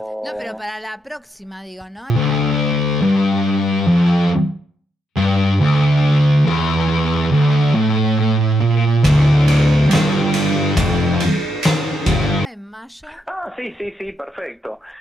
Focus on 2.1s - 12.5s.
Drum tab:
RD |--------|--------|xxxxxxxx|
SD |--------|--------|--o---o-|
BD |--------|--------|o---o--o|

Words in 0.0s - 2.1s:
No, pero para la próxima, digo, ¿no?